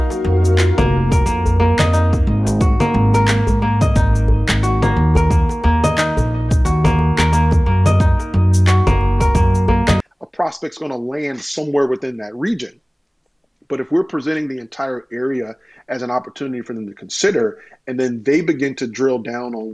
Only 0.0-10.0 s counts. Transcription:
Already playing: kora A#3 D#4 G#4 A#4 D#5
0.10 djembe slap, cabasa
0.24 upright bass F2, djembe slap
0.45 cabasa
0.58 kora F4, clap, cabasa
0.78 upright bass F1, kora A#3, low conga, djembe bass, cabasa
1.11 kora A#4, kick, djembe tone, cabasa
1.26 upright bass F2, kora A#3, cabasa
1.46 djembe bass, cabasa
1.60 kora A#3, djembe tone
1.79 upright bass F2, kora D#5, clap, low conga, cabasa
1.93 kora D#4, cabasa
2.13 kick, djembe slap, djembe tone, cabasa
2.27 upright bass G#1
2.47 djembe slap, cabasa
2.61 kora F#4, kick, cabasa
2.80 kora A#3, djembe slap, low conga, cabasa
2.94 upright bass G#1, djembe slap
3.14 kora A#4, cabasa
3.28 kora A#3, clap, cabasa
3.47 upright bass G#2, djembe bass, cabasa
3.62 kora A#3, djembe slap
3.81 kora D#5, kick, djembe tone, low conga, cabasa
3.96 upright bass G#1, kora D#4, kick, cabasa
4.15 cabasa
4.28 djembe bass
4.48 upright bass G#1, clap, djembe tone, cabasa
4.63 kora F#4, cabasa
4.82 kora A#3, low conga, cabasa
4.96 upright bass D#2
5.15 kora A#4, djembe bass, cabasa
5.30 kora A#3, kick, cabasa
5.49 djembe slap, cabasa
5.64 upright bass D#2, kora A#3, djembe slap
5.84 kora D#5, low conga, cabasa
5.98 kora D#4, clap, cabasa
6.17 upright bass A#1, djembe bass, cabasa
6.50 kick, djembe tone, cabasa
6.65 upright bass D#2, kora F#4, cabasa
6.84 kora A#3, djembe bass, low conga, cabasa
6.99 djembe tone
7.18 upright bass D#2, kora A#4, clap, cabasa
7.33 kora A#3, cabasa
7.51 kick, djembe slap, djembe tone, cabasa
7.66 upright bass F#2, kora A#3
7.86 kora D#5, djembe slap, low conga, cabasa
8.00 kora D#4, kick, cabasa
8.20 djembe slap, cabasa
8.34 upright bass F#2, djembe slap
8.54 cabasa
8.67 kora F#4, clap, cabasa
8.87 upright bass F#1, kora A#3, djembe bass, low conga, cabasa
9.01 djembe slap
9.20 kora A#4, kick, djembe tone, cabasa
9.35 upright bass F#2, kora A#3, kick, cabasa
9.55 cabasa
9.68 kora A#3, djembe bass
9.88 upright bass F#2, kora D#5, clap, djembe tone, low conga, cabasa

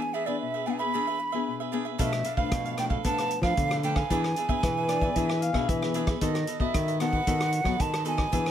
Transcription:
Already playing: nylon-string guitar E3 B3 D4 G#4, flute G#5
0.02 muted cavaquinho stroke
0.14 cavaquinho D4 G#4 B4 E5, flute E5
0.26 nylon-string guitar B3 D4 G#4, cavaquinho G#4 B4 E5, flute D5
0.41 nylon-string guitar B2, flute E5
0.54 cavaquinho G#4 B4 E5
0.66 nylon-string guitar B3 D4 G#4, cavaquinho D4 G#4 B4 E5, flute G#5
0.70 flute F5 G#5
0.79 cavaquinho G#4 B4 E5, flute B5
0.94 nylon-string guitar E3 B3 D4 G#4, cavaquinho D4 G#4 B4 E5
1.07 cavaquinho G#4 B4 E5
1.19 muted cavaquinho stroke
1.32 nylon-string guitar B3 D4 G#4, cavaquinho G#4 B4 E5
1.47 nylon-string guitar B2
1.60 cavaquinho G#4 B4 E5
1.72 nylon-string guitar B3 D4 G#4, cavaquinho D4 G#4 B4 E5
1.85 cavaquinho G#4 B4 E5
1.98 nylon-string guitar B2 F3 A3 D4, cavaquinho D4 A4 B4 F5, flute E5, kick, closed hi-hat
2.13 muted cavaquinho stroke, cross-stick, closed hi-hat
2.24 cavaquinho D4 A4 B4 F5, closed hi-hat
2.37 nylon-string guitar F3 A3 D4, cavaquinho A4 B4 F5, flute F5, kick
2.51 nylon-string guitar B2, kick, cross-stick, closed hi-hat
2.65 cavaquinho A4 B4 F5, closed hi-hat
2.77 nylon-string guitar F3 A3 D4, cavaquinho D4 A4 B4 F5, flute G5, cross-stick, closed hi-hat
2.90 cavaquinho A4 B4 F5, kick
3.04 nylon-string guitar B2 F3 A3 B3 D4, cavaquinho D4 A4 B4 F5, flute A5, kick, closed hi-hat
3.18 cavaquinho A4 B4 F5, cross-stick, closed hi-hat
3.31 muted cavaquinho stroke, closed hi-hat
3.43 nylon-string guitar F3 A3 D4, cavaquinho A4 B4 F5, flute F5, kick, cross-stick
3.57 nylon-string guitar B2 D3, kick, closed hi-hat
3.71 cavaquinho A4 B4 F5, cross-stick, closed hi-hat
3.83 nylon-string guitar F3 A3 D4, cavaquinho D4 A4 B4 F5, flute G5, closed hi-hat
3.96 cavaquinho A4 B4 F5, flute G#5, kick, cross-stick
4.10 nylon-string guitar E3 B3 D4 G#4, cavaquinho D4 G#4 B4 E5, kick, closed hi-hat
4.24 muted cavaquinho stroke, cross-stick
4.36 cavaquinho D4 G#4 B4 E5, closed hi-hat
4.49 nylon-string guitar B3 D4 G#4, cavaquinho G#4 B4 E5, kick
4.63 nylon-string guitar B2 E3, clarinet B4, kick, cross-stick, closed hi-hat
4.77 cavaquinho G#4 B4 E5
4.88 nylon-string guitar B3 D4 G#4, cavaquinho D4 G#4 B4 E5, clarinet D5, cross-stick, closed hi-hat
5.01 cavaquinho G#4 B4 E5, kick
5.15 nylon-string guitar E3 B3 D4 G#4, cavaquinho D4 G#4 B4 E5, clarinet E5, kick, closed hi-hat
5.29 cavaquinho G#4 B4 E5, cross-stick
5.42 clarinet F5, muted cavaquinho stroke, closed hi-hat
5.53 nylon-string guitar B2 B3 D4 G#4, cavaquinho G#4 B4 E5, kick, cross-stick
5.69 nylon-string guitar B2 E3, clarinet E5, kick, closed hi-hat
5.82 cavaquinho G#4 B4 E5, cross-stick
5.94 nylon-string guitar B3 D4 G#4, cavaquinho D4 G#4 B4 E5, closed hi-hat
6.07 cavaquinho G#4 B4 E5, kick, cross-stick, closed hi-hat
6.21 nylon-string guitar D#3 B3 F#4 A4, cavaquinho A4 B4 D#5, flute D#5, kick, closed hi-hat
6.35 muted cavaquinho stroke, cross-stick, closed hi-hat
6.47 cavaquinho A4 B4 D#5, closed hi-hat
6.60 nylon-string guitar B3 F#4 A4, cavaquinho B4 D#5, flute E5, kick
6.74 nylon-string guitar D#3, kick, cross-stick, closed hi-hat
6.88 cavaquinho B4 D#5, closed hi-hat
7.00 nylon-string guitar B3 F#4 A4, cavaquinho A4 B4 D#5, flute F#5, cross-stick, closed hi-hat
7.13 cavaquinho B4 D#5, kick
7.27 nylon-string guitar D#3 B3 F#4 A4, cavaquinho A4 B4 D#5, kick, closed hi-hat
7.40 cavaquinho B4 D#5, cross-stick, closed hi-hat
7.52 muted cavaquinho stroke, closed hi-hat
7.64 nylon-string guitar F#3 B3 F#4 A4, cavaquinho B4 D#5, kick, cross-stick
7.80 nylon-string guitar D#3, flute A5, kick, closed hi-hat
7.93 cavaquinho B4 D#5, cross-stick, closed hi-hat
8.05 nylon-string guitar B3 F#4 A4, cavaquinho A4 B4 D#5, flute G#5, closed hi-hat
8.17 cavaquinho B4 D#5, kick, cross-stick
8.32 nylon-string guitar E3 B3 D4 G#4, cavaquinho D4 G#4 B4 E5, kick, closed hi-hat
8.46 muted cavaquinho stroke, cross-stick

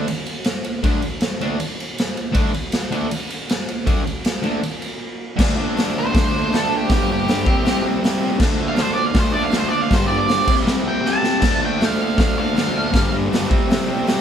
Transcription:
0.08 ride
0.26 ride
0.44 snare, ride
0.64 ride
0.83 distorted electric guitar D3 A3 D4, kick, ride
1.02 ride
1.21 snare, ride
1.41 distorted electric guitar D3 A3 D4, ride
1.60 ride
1.80 ride
1.98 snare, ride
2.17 ride
2.32 distorted electric guitar D3 A3 D4, kick, ride
2.54 ride
2.72 snare, ride
2.91 distorted electric guitar D3 A3 D4, ride
3.11 ride
3.30 ride
3.49 snare, ride
3.68 ride
3.86 distorted electric guitar D3 A3 D4, kick, ride
4.07 ride
4.25 snare, ride
4.42 distorted electric guitar D3 A3 D4, ride
4.63 ride
4.82 ride
5.37 distorted electric guitar D3 A3, kick, snare, crash
5.41 distorted electric guitar D4
5.56 distorted electric guitar D4
5.61 distorted electric guitar A3
5.74 distorted electric guitar D3 A3, open hi-hat
5.79 distorted electric guitar D4, snare
5.99 lead electric guitar C5
6.11 distorted electric guitar D3 A3, kick, open hi-hat
6.16 distorted electric guitar D4, snare
6.31 distorted electric guitar D4
6.36 distorted electric guitar A3
6.51 distorted electric guitar D3 A3, snare, open hi-hat
6.56 distorted electric guitar D4, lead electric guitar A4
6.69 distorted electric guitar D4
6.75 distorted electric guitar A3, lead electric guitar G4
6.89 distorted electric guitar G2 D3, lead electric guitar G4, kick, snare, open hi-hat
6.94 distorted electric guitar G3
7.08 distorted electric guitar G3
7.12 distorted electric guitar D3, lead electric guitar G4
7.28 distorted electric guitar G2 D3, snare, open hi-hat
7.33 distorted electric guitar G3
7.46 distorted electric guitar G3 C4, kick
7.51 distorted electric guitar C3
7.63 distorted electric guitar C3 G3, snare, open hi-hat
7.68 distorted electric guitar C4
7.82 distorted electric guitar C4
7.88 distorted electric guitar G3
8.00 distorted electric guitar C3 G3 C4, open hi-hat
8.05 snare
8.20 distorted electric guitar C4
8.24 distorted electric guitar G3
8.38 distorted electric guitar D3 A3, kick, snare, crash
8.42 distorted electric guitar D4
8.57 distorted electric guitar D4
8.62 distorted electric guitar A3
8.68 lead electric guitar F5
8.76 distorted electric guitar D3 A3, lead electric guitar C5, snare, open hi-hat
8.81 distorted electric guitar D4
8.93 lead electric guitar D5
9.06 lead electric guitar F5
9.12 distorted electric guitar D3 A3, kick, snare, open hi-hat
9.17 distorted electric guitar D4, lead electric guitar C5
9.32 distorted electric guitar D4, lead electric guitar D5
9.37 distorted electric guitar A3
9.43 lead electric guitar F5
9.50 distorted electric guitar D3 A3, snare, open hi-hat
9.55 distorted electric guitar D4, lead electric guitar C5
9.68 distorted electric guitar D4, lead electric guitar D5
9.75 distorted electric guitar A3
9.81 lead electric guitar F5
9.90 distorted electric guitar G2 D3, kick, snare, open hi-hat
9.94 distorted electric guitar G3, lead electric guitar C5
10.07 distorted electric guitar G3, lead electric guitar D5
10.12 distorted electric guitar D3
10.18 lead electric guitar D5
10.25 distorted electric guitar G2 D3, open hi-hat
10.29 distorted electric guitar G3, snare
10.45 distorted electric guitar G3 C4, kick, crash
10.49 distorted electric guitar C3
10.63 distorted electric guitar C3 G3
10.67 distorted electric guitar C4, snare
10.83 distorted electric guitar G3 C4
10.88 lead electric guitar G5
11.01 distorted electric guitar C3 G3
11.06 distorted electric guitar C4, lead electric guitar A5, snare
11.22 distorted electric guitar C4, snare
11.26 distorted electric guitar G3
11.41 distorted electric guitar D3 A3, kick, snare, crash, splash
11.47 distorted electric guitar D4
11.62 distorted electric guitar D4, lead electric guitar G5
11.66 distorted electric guitar A3
11.80 distorted electric guitar D3 A3, snare, open hi-hat
11.84 distorted electric guitar D4, lead electric guitar F5
12.02 lead electric guitar F5
12.17 distorted electric guitar D3 A3, lead electric guitar F5, kick, snare, open hi-hat
12.22 distorted electric guitar D4
12.35 distorted electric guitar D4, lead electric guitar F5
12.41 distorted electric guitar A3
12.54 distorted electric guitar D3 A3 D4, snare, open hi-hat
12.72 distorted electric guitar D4
12.77 distorted electric guitar A3
12.90 distorted electric guitar G2 D3, open hi-hat
12.94 distorted electric guitar G3, kick, snare
13.10 distorted electric guitar G3
13.15 distorted electric guitar D3
13.29 distorted electric guitar G2 D3, open hi-hat
13.34 distorted electric guitar G3, snare
13.47 distorted electric guitar G3 C4, kick
13.52 distorted electric guitar C3
13.67 distorted electric guitar C3 G3, open hi-hat
13.72 distorted electric guitar C4, snare
13.85 distorted electric guitar C4
13.90 distorted electric guitar G3
14.04 distorted electric guitar C3 G3, open hi-hat
14.09 distorted electric guitar C4, snare

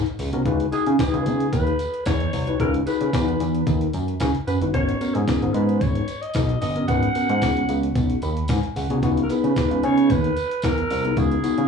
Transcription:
0.06 closed hi-hat
0.19 analog synth bass C#2, open hi-hat, tambourine
0.33 analog synth bass C2, tine electric piano B3 C#4 F#4 A#4, closed hi-hat
0.46 analog synth bass C#2, tine electric piano D#4 E4 F#4 B4, kick, closed hi-hat
0.60 closed hi-hat
0.72 tine electric piano D#4 E4 F#4 G#4, alto saxophone G#4, closed hi-hat, tambourine
0.86 analog synth bass C#3, closed hi-hat
0.99 tine electric piano D#4 E4 F#4 A#4, alto saxophone G#4, kick, snare, closed hi-hat, tambourine
1.06 tine electric piano B4
1.14 analog synth bass C#2, closed hi-hat
1.26 analog synth bass C#3, closed hi-hat, tambourine
1.40 closed hi-hat
1.52 analog synth bass D#2, alto saxophone B4, kick, closed hi-hat, tambourine
1.67 closed hi-hat
1.79 closed hi-hat, tambourine
1.94 closed hi-hat
2.06 analog synth bass E2, alto saxophone C#5, kick, snare, closed hi-hat, tambourine
2.20 closed hi-hat
2.33 analog synth bass C2, open hi-hat, tambourine
2.47 tine electric piano D#4 E4 F#4 B4, closed hi-hat
2.59 analog synth bass C#2, tine electric piano D#4 E4 F#4 B4, alto saxophone A#4, kick, closed hi-hat
2.74 closed hi-hat
2.86 tine electric piano D#4 E4 F#4 G#4, alto saxophone B4, closed hi-hat, tambourine
3.01 analog synth bass C#3, closed hi-hat
3.13 analog synth bass E2, tine electric piano D#4 E4 F#4 B4, kick, snare, closed hi-hat, tambourine
3.28 closed hi-hat
3.40 analog synth bass E2, closed hi-hat, tambourine
3.55 closed hi-hat
3.67 analog synth bass D#2, kick, closed hi-hat, tambourine
3.81 closed hi-hat
3.93 analog synth bass F#2, closed hi-hat, tambourine
4.08 closed hi-hat
4.20 analog synth bass C#3, kick, snare, closed hi-hat, tambourine
4.35 closed hi-hat
4.47 analog synth bass F#2, alto saxophone B4, closed hi-hat, tambourine
4.61 analog synth bass G1, tine electric piano D#4 E4 F#4 B4, closed hi-hat
4.74 analog synth bass G#1, tine electric piano B3 C#4 F#4 A#4, alto saxophone C#5, kick, closed hi-hat
4.89 closed hi-hat
5.01 tine electric piano B3 C#4 F#4 A#4, closed hi-hat, tambourine
5.14 analog synth bass G#2, alto saxophone G#4, closed hi-hat
5.27 tine electric piano B3 C#4 F#4 A#4, kick, snare, closed hi-hat, tambourine
5.42 analog synth bass G#1, closed hi-hat
5.54 analog synth bass G#2, alto saxophone B4, closed hi-hat
5.69 closed hi-hat
5.81 analog synth bass G#1, alto saxophone C#5, kick, closed hi-hat, tambourine
5.95 closed hi-hat
6.08 closed hi-hat, tambourine
6.22 alto saxophone D#5, closed hi-hat
6.34 analog synth bass B1, kick, snare, closed hi-hat, tambourine
6.49 closed hi-hat
6.61 analog synth bass G1, alto saxophone D#5, open hi-hat, tambourine
6.76 tine electric piano B3 C#4 F#4 A#4, closed hi-hat
6.88 analog synth bass G#1, tine electric piano B3 C#4 F#4 B4, alto saxophone F#5, kick, closed hi-hat, tambourine
7.03 closed hi-hat
7.15 tine electric piano B3 C#4 F#4 A#4, closed hi-hat, tambourine
7.29 analog synth bass G#2, closed hi-hat
7.42 analog synth bass C#2, tine electric piano B3 C#4 F#4 C#5, kick, snare, closed hi-hat, tambourine
7.57 closed hi-hat
7.69 analog synth bass C#2, closed hi-hat, tambourine
7.83 closed hi-hat
7.95 analog synth bass B1, kick, closed hi-hat, tambourine
8.10 closed hi-hat
8.22 analog synth bass D#2, tine electric piano B5, closed hi-hat, tambourine
8.37 closed hi-hat
8.48 analog synth bass G#2, tine electric piano G#5, kick, snare, closed hi-hat, tambourine
8.63 closed hi-hat
8.76 analog synth bass C#2, tine electric piano F#5, open hi-hat, tambourine
8.90 analog synth bass C2, tine electric piano B3 C#4 F#4 G#4, closed hi-hat
9.02 analog synth bass C#2, tine electric piano B3 D#4 E4 F#4, kick, closed hi-hat, tambourine
9.17 closed hi-hat
9.23 alto saxophone A#4
9.29 tine electric piano B3 D#4 E4 G#4, alto saxophone B4, closed hi-hat, tambourine
9.44 analog synth bass C#3, closed hi-hat
9.56 tine electric piano B3 D#4 E4 G#4, kick, snare, closed hi-hat, tambourine
9.71 analog synth bass C#2, closed hi-hat
9.83 analog synth bass C#3, alto saxophone C#5, closed hi-hat
9.98 closed hi-hat
10.10 analog synth bass D#2, alto saxophone B4, kick, closed hi-hat, tambourine
10.24 closed hi-hat
10.37 closed hi-hat, tambourine
10.51 closed hi-hat
10.62 analog synth bass E2, alto saxophone A#4, kick, snare, closed hi-hat, tambourine
10.78 closed hi-hat
10.90 analog synth bass C2, open hi-hat, tambourine
11.05 tine electric piano B3 D#4 E4 G#4, closed hi-hat
11.16 analog synth bass C#2, tine electric piano B3 D#4 E4 F#4, alto saxophone G#4, kick, closed hi-hat, tambourine
11.32 closed hi-hat
11.43 tine electric piano B3 D#4 E4 F#4, closed hi-hat, tambourine
11.58 analog synth bass C#3, closed hi-hat

